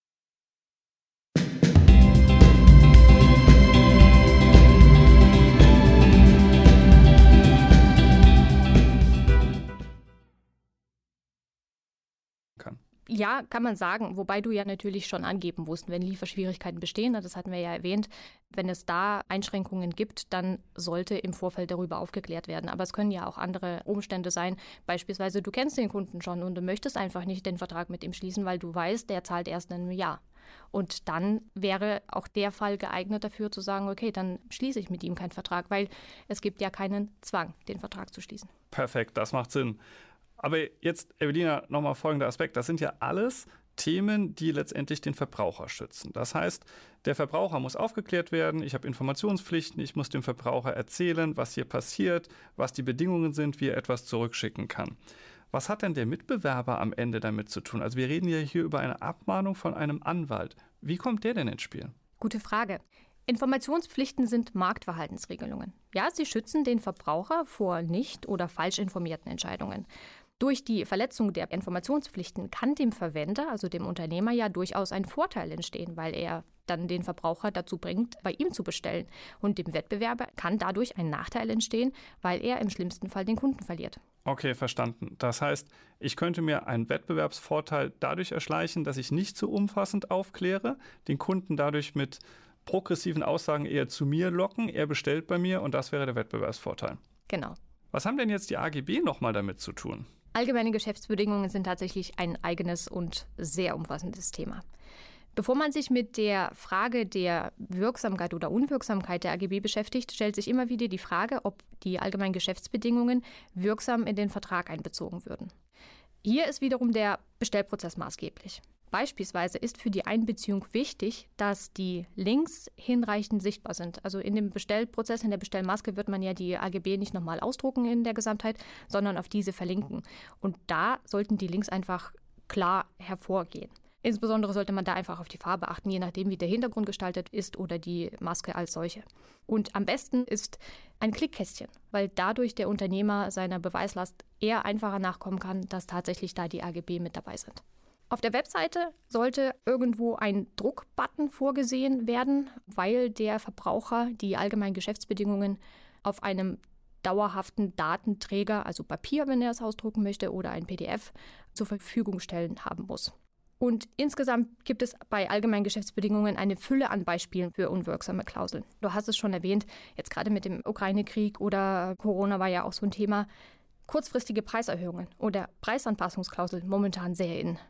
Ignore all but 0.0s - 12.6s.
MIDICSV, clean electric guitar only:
0, 0, Header, 1, 3, 480
1, 0, Start_track
1, 0, Tempo, 530504
1, 1704, Time_signature, 4, 2, 24, 8
1, 5542, Tempo, 524934
1, 11432, End_track
2, 0, Start_track
2, 0, Title_t, "Clean electric guitar"
2, 0, Program_c, 0, 27
2, 1706, Note_on_c, 0, 59, 75
2, 1708, Note_on_c, 0, 64, 71
2, 1711, Note_on_c, 0, 67, 78
2, 1927, Note_off_c, 0, 59, 0
2, 1928, Note_off_c, 0, 64, 0
2, 1929, Note_off_c, 0, 67, 0
2, 2074, Note_on_c, 0, 64, 54
2, 2074, Note_on_c, 0, 67, 69
2, 2079, Note_on_c, 0, 59, 57
2, 2176, Note_off_c, 0, 59, 0
2, 2187, Note_on_c, 0, 59, 75
2, 2188, Note_off_c, 0, 64, 0
2, 2191, Note_off_c, 0, 67, 0
2, 2198, Note_on_c, 0, 64, 80
2, 2202, Note_on_c, 0, 67, 92
2, 2301, Note_off_c, 0, 67, 0
2, 2306, Note_off_c, 0, 64, 0
2, 2355, Note_off_c, 0, 59, 0
2, 2559, Note_on_c, 0, 67, 50
2, 2564, Note_on_c, 0, 64, 56
2, 2566, Note_on_c, 0, 59, 52
2, 2657, Note_off_c, 0, 59, 0
2, 2657, Note_off_c, 0, 64, 0
2, 2662, Note_off_c, 0, 67, 0
2, 2794, Note_on_c, 0, 67, 76
2, 2799, Note_on_c, 0, 64, 63
2, 2802, Note_on_c, 0, 59, 67
2, 2890, Note_off_c, 0, 59, 0
2, 2896, Note_off_c, 0, 67, 0
2, 2899, Note_off_c, 0, 64, 0
2, 2901, Note_on_c, 0, 59, 70
2, 2907, Note_on_c, 0, 67, 79
2, 2910, Note_on_c, 0, 64, 65
2, 3022, Note_off_c, 0, 67, 0
2, 3033, Note_off_c, 0, 64, 0
2, 3038, Note_off_c, 0, 59, 0
2, 3381, Note_on_c, 0, 59, 82
2, 3388, Note_on_c, 0, 64, 79
2, 3391, Note_on_c, 0, 67, 86
2, 3500, Note_off_c, 0, 67, 0
2, 3508, Note_off_c, 0, 64, 0
2, 3552, Note_off_c, 0, 59, 0
2, 3610, Note_on_c, 0, 59, 77
2, 3621, Note_on_c, 0, 67, 87
2, 3622, Note_on_c, 0, 64, 74
2, 3840, Note_off_c, 0, 59, 0
2, 3845, Note_off_c, 0, 67, 0
2, 3846, Note_off_c, 0, 64, 0
2, 3991, Note_on_c, 0, 67, 67
2, 3993, Note_on_c, 0, 64, 65
2, 3999, Note_on_c, 0, 59, 49
2, 4088, Note_off_c, 0, 59, 0
2, 4095, Note_off_c, 0, 64, 0
2, 4097, Note_off_c, 0, 67, 0
2, 4099, Note_on_c, 0, 59, 80
2, 4106, Note_on_c, 0, 64, 75
2, 4108, Note_on_c, 0, 67, 91
2, 4229, Note_off_c, 0, 67, 0
2, 4237, Note_off_c, 0, 64, 0
2, 4271, Note_off_c, 0, 59, 0
2, 4478, Note_on_c, 0, 67, 65
2, 4481, Note_on_c, 0, 64, 53
2, 4487, Note_on_c, 0, 59, 45
2, 4574, Note_off_c, 0, 59, 0
2, 4581, Note_off_c, 0, 64, 0
2, 4585, Note_off_c, 0, 67, 0
2, 4715, Note_on_c, 0, 67, 85
2, 4719, Note_on_c, 0, 64, 65
2, 4722, Note_on_c, 0, 59, 60
2, 4806, Note_off_c, 0, 59, 0
2, 4810, Note_off_c, 0, 64, 0
2, 4817, Note_off_c, 0, 67, 0
2, 4817, Note_on_c, 0, 59, 62
2, 4821, Note_on_c, 0, 64, 68
2, 4827, Note_on_c, 0, 67, 70
2, 4950, Note_off_c, 0, 67, 0
2, 4955, Note_off_c, 0, 59, 0
2, 4955, Note_off_c, 0, 64, 0
2, 5064, Note_on_c, 0, 64, 95
2, 5065, Note_on_c, 0, 59, 82
2, 5074, Note_on_c, 0, 67, 93
2, 5194, Note_off_c, 0, 67, 0
2, 5196, Note_off_c, 0, 64, 0
2, 5232, Note_off_c, 0, 59, 0
2, 5440, Note_on_c, 0, 67, 69
2, 5443, Note_on_c, 0, 64, 71
2, 5452, Note_on_c, 0, 59, 62
2, 5529, Note_off_c, 0, 59, 0
2, 5535, Note_off_c, 0, 64, 0
2, 5539, Note_off_c, 0, 67, 0
2, 5540, Note_on_c, 0, 59, 74
2, 5546, Note_on_c, 0, 64, 78
2, 5550, Note_on_c, 0, 67, 75
2, 5763, Note_off_c, 0, 59, 0
2, 5766, Note_off_c, 0, 64, 0
2, 5769, Note_off_c, 0, 67, 0
2, 5914, Note_on_c, 0, 64, 56
2, 5916, Note_on_c, 0, 67, 59
2, 5921, Note_on_c, 0, 59, 46
2, 6026, Note_off_c, 0, 59, 0
2, 6032, Note_off_c, 0, 64, 0
2, 6035, Note_off_c, 0, 67, 0
2, 6037, Note_on_c, 0, 59, 76
2, 6043, Note_on_c, 0, 64, 92
2, 6047, Note_on_c, 0, 67, 97
2, 6156, Note_off_c, 0, 67, 0
2, 6161, Note_off_c, 0, 64, 0
2, 6199, Note_off_c, 0, 59, 0
2, 6398, Note_on_c, 0, 64, 50
2, 6402, Note_on_c, 0, 67, 54
2, 6412, Note_on_c, 0, 59, 46
2, 6505, Note_off_c, 0, 59, 0
2, 6510, Note_off_c, 0, 64, 0
2, 6514, Note_off_c, 0, 67, 0
2, 6639, Note_on_c, 0, 67, 78
2, 6644, Note_on_c, 0, 64, 64
2, 6646, Note_on_c, 0, 59, 57
2, 6734, Note_off_c, 0, 59, 0
2, 6738, Note_off_c, 0, 64, 0
2, 6744, Note_off_c, 0, 67, 0
2, 6745, Note_on_c, 0, 59, 67
2, 6749, Note_on_c, 0, 64, 58
2, 6755, Note_on_c, 0, 67, 70
2, 6880, Note_off_c, 0, 67, 0
2, 6881, Note_off_c, 0, 59, 0
2, 6883, Note_off_c, 0, 64, 0
2, 7241, Note_on_c, 0, 59, 88
2, 7245, Note_on_c, 0, 64, 101
2, 7248, Note_on_c, 0, 67, 92
2, 7367, Note_off_c, 0, 67, 0
2, 7370, Note_off_c, 0, 64, 0
2, 7402, Note_off_c, 0, 59, 0
2, 7490, Note_on_c, 0, 59, 79
2, 7494, Note_on_c, 0, 64, 87
2, 7497, Note_on_c, 0, 67, 99
2, 7700, Note_off_c, 0, 59, 0
2, 7702, Note_off_c, 0, 64, 0
2, 7704, Note_off_c, 0, 67, 0
2, 7850, Note_on_c, 0, 67, 71
2, 7853, Note_on_c, 0, 64, 62
2, 7860, Note_on_c, 0, 59, 52
2, 7935, Note_off_c, 0, 59, 0
2, 7942, Note_off_c, 0, 64, 0
2, 7944, Note_off_c, 0, 67, 0
2, 7946, Note_on_c, 0, 59, 86
2, 7953, Note_on_c, 0, 64, 86
2, 7955, Note_on_c, 0, 67, 103
2, 8071, Note_off_c, 0, 64, 0
2, 8073, Note_off_c, 0, 67, 0
2, 8115, Note_off_c, 0, 59, 0
2, 8290, Note_on_c, 0, 67, 63
2, 8293, Note_on_c, 0, 64, 60
2, 8298, Note_on_c, 0, 59, 50
2, 8397, Note_off_c, 0, 59, 0
2, 8397, Note_off_c, 0, 64, 0
2, 8407, Note_off_c, 0, 67, 0
2, 8538, Note_on_c, 0, 67, 70
2, 8546, Note_on_c, 0, 64, 65
2, 8550, Note_on_c, 0, 59, 59
2, 8642, Note_off_c, 0, 59, 0
2, 8648, Note_off_c, 0, 64, 0
2, 8650, Note_off_c, 0, 67, 0
2, 8653, Note_on_c, 0, 59, 57
2, 8659, Note_on_c, 0, 64, 61
2, 8661, Note_on_c, 0, 67, 67
2, 8779, Note_off_c, 0, 67, 0
2, 8785, Note_off_c, 0, 64, 0
2, 8794, Note_off_c, 0, 59, 0
2, 8893, Note_on_c, 0, 59, 87
2, 8896, Note_on_c, 0, 64, 86
2, 8907, Note_on_c, 0, 67, 89
2, 9014, Note_off_c, 0, 67, 0
2, 9018, Note_off_c, 0, 64, 0
2, 9068, Note_off_c, 0, 59, 0
2, 9267, Note_on_c, 0, 67, 63
2, 9273, Note_on_c, 0, 59, 61
2, 9276, Note_on_c, 0, 64, 65
2, 9391, Note_off_c, 0, 67, 0
2, 9394, Note_off_c, 0, 59, 0
2, 9395, Note_off_c, 0, 64, 0
2, 11432, End_track
3, 0, Start_track
3, 0, Title_t, "Muted clean electric guitar strokes"
3, 1943, Note_on_c, 9, 29, 43
3, 2034, Note_off_c, 9, 29, 0
3, 2311, Note_on_c, 9, 29, 43
3, 2402, Note_off_c, 9, 29, 0
3, 2419, Note_on_c, 9, 29, 39
3, 2510, Note_off_c, 9, 29, 0
3, 3033, Note_on_c, 9, 29, 46
3, 3124, Note_off_c, 9, 29, 0
3, 3265, Note_on_c, 9, 29, 39
3, 3355, Note_off_c, 9, 29, 0
3, 3511, Note_on_c, 9, 29, 47
3, 3601, Note_off_c, 9, 29, 0
3, 3852, Note_on_c, 9, 29, 34
3, 3942, Note_off_c, 9, 29, 0
3, 4240, Note_on_c, 9, 29, 45
3, 4331, Note_off_c, 9, 29, 0
3, 4357, Note_on_c, 9, 29, 39
3, 4448, Note_off_c, 9, 29, 0
3, 4585, Note_on_c, 9, 29, 39
3, 4675, Note_off_c, 9, 29, 0
3, 4961, Note_on_c, 9, 29, 41
3, 5051, Note_off_c, 9, 29, 0
3, 5205, Note_on_c, 9, 29, 49
3, 5295, Note_off_c, 9, 29, 0
3, 5309, Note_on_c, 9, 29, 50
3, 5400, Note_off_c, 9, 29, 0
3, 5784, Note_on_c, 9, 29, 42
3, 5875, Note_off_c, 9, 29, 0
3, 6167, Note_on_c, 9, 29, 42
3, 6258, Note_off_c, 9, 29, 0
3, 6275, Note_on_c, 9, 29, 43
3, 6366, Note_off_c, 9, 29, 0
3, 6516, Note_on_c, 9, 29, 43
3, 6607, Note_off_c, 9, 29, 0
3, 6891, Note_on_c, 9, 29, 49
3, 6983, Note_off_c, 9, 29, 0
3, 7124, Note_on_c, 9, 29, 46
3, 7215, Note_off_c, 9, 29, 0
3, 7378, Note_on_c, 9, 29, 53
3, 7470, Note_off_c, 9, 29, 0
3, 7716, Note_on_c, 9, 29, 37
3, 7808, Note_off_c, 9, 29, 0
3, 8082, Note_on_c, 9, 29, 35
3, 8174, Note_off_c, 9, 29, 0
3, 8175, Note_on_c, 9, 29, 34
3, 8266, Note_off_c, 9, 29, 0
3, 8408, Note_on_c, 9, 29, 36
3, 8499, Note_off_c, 9, 29, 0
3, 9025, Note_on_c, 9, 29, 50
3, 9117, Note_off_c, 9, 29, 0
3, 9140, Note_on_c, 9, 29, 42
3, 9231, Note_off_c, 9, 29, 0
3, 11432, End_track
0, 0, End_of_file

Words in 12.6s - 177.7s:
kann. Ja, kann man sagen, wobei du ja natürlich schon angeben musst, wenn Lieferschwierigkeiten bestehen, das hatten wir ja erwähnt, wenn es da Einschränkungen gibt, dann sollte im Vorfeld darüber aufgeklärt werden. Aber es können ja auch andere Umstände sein. Beispielsweise, du kennst den Kunden schon und du möchtest einfach nicht den Vertrag mit ihm schließen, weil du weißt, der zahlt erst in einem Jahr. Und dann wäre auch der Fall geeignet dafür zu sagen, okay, dann schließe ich mit ihm keinen Vertrag, weil es gibt ja keinen Zwang, den Vertrag zu schließen. Perfekt, das macht Sinn. Aber jetzt, Evelina, nochmal folgender Aspekt. Das sind ja alles Themen, die letztendlich den Verbraucher schützen. Das heißt, der Verbraucher muss aufgeklärt werden, ich habe Informationspflichten, ich muss dem Verbraucher erzählen, was hier passiert, was die Bedingungen sind, wie er etwas zurückschicken kann. Was hat denn der Mitbewerber am Ende damit zu tun? Also wir reden ja hier über eine Abmahnung von einem Anwalt. Wie kommt der denn ins Spiel? Gute Frage. Informationspflichten sind Marktverhaltensregelungen. Ja, sie schützen den Verbraucher vor nicht oder falsch informierten Entscheidungen. Durch die Verletzung der Informationspflichten kann dem Verwender, also dem Unternehmer, ja durchaus ein Vorteil entstehen, weil er dann den Verbraucher dazu bringt, bei ihm zu bestellen. Und dem Wettbewerber kann dadurch ein Nachteil entstehen, weil er im schlimmsten Fall den Kunden verliert. Okay, verstanden. Das heißt, ich könnte mir einen Wettbewerbsvorteil dadurch erschleichen, dass ich nicht zu so umfassend aufkläre, den Kunden dadurch mit progressiven Aussagen eher zu mir locken, er bestellt bei mir und das wäre der Wettbewerbsvorteil. Genau. Was haben denn jetzt die AGB nochmal damit zu tun? Allgemeine Geschäftsbedingungen sind tatsächlich ein eigenes und sehr umfassendes Thema. Bevor man sich mit der Frage der Wirksamkeit oder Unwirksamkeit der AGB beschäftigt, stellt sich immer wieder die Frage, ob die allgemeinen Geschäftsbedingungen wirksam in den Vertrag einbezogen würden. Hier ist wiederum der Bestellprozess maßgeblich. Beispielsweise ist für die Einbeziehung wichtig, dass die Links hinreichend sichtbar sind. Also in dem Bestellprozess, in der Bestellmaske wird man ja die AGB nicht nochmal ausdrucken in der Gesamtheit, sondern auf diese verlinken. Und da sollten die Links einfach klar hervorgehen. Insbesondere sollte man da einfach auf die Farbe achten, je nachdem, wie der Hintergrund gestaltet ist oder die Maske als solche. Und am besten ist ein Klickkästchen, weil dadurch der Unternehmer seiner Beweislast eher einfacher nachkommen kann, dass tatsächlich da die AGB mit dabei sind. Auf der Webseite sollte irgendwo ein Druckbutton vorgesehen werden, weil der Verbraucher die allgemeinen Geschäftsbedingungen auf einem dauerhaften Datenträger, also Papier, wenn er es ausdrucken möchte, oder ein PDF zur Verfügung stellen haben muss. Und insgesamt gibt es bei allgemeinen Geschäftsbedingungen eine Fülle an Beispielen für unwirksame Klauseln. Du hast es schon erwähnt, jetzt gerade mit dem Ukraine-Krieg oder Corona war ja auch so ein Thema. Kurzfristige Preiserhöhungen oder Preisanpassungsklausel momentan sehr in.